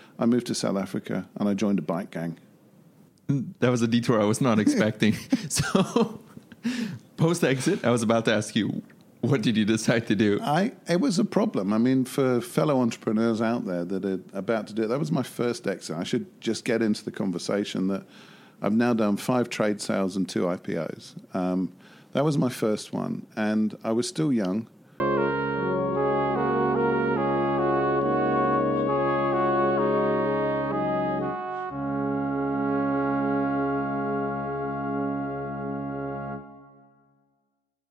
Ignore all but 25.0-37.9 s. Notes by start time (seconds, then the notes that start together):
Already playing: C#2 G#3 F4 C5 C#5
25.18 A#4
25.56 F#3 F#4 C#5
25.96 G#3 G#4
26.36 A#3 F#4 A#4
26.76 A#4
27.17 G#3 F4 G#4 C#5
27.59 F#4
28.02 A#3 D#4 F#4
28.47 D#4
28.89 G#3 F4 G#4
29.33 F#4
29.78 D#4 F#4
30.26 G#4
30.72 F#3 D#4 G#4 D#5
31.21 F#4
31.71 C#2 G#3 C#4 F5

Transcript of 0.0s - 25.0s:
I moved to South Africa and I joined a bike gang mm, that was a detour I was not expecting. so, post exit, I was about to ask you, what did you decide to do? I it was a problem. I mean, for fellow entrepreneurs out there that are about to do it, that was my first exit. I should just get into the conversation that I've now done five trade sales and two IPOs. Um, that was my first one, and I was still young.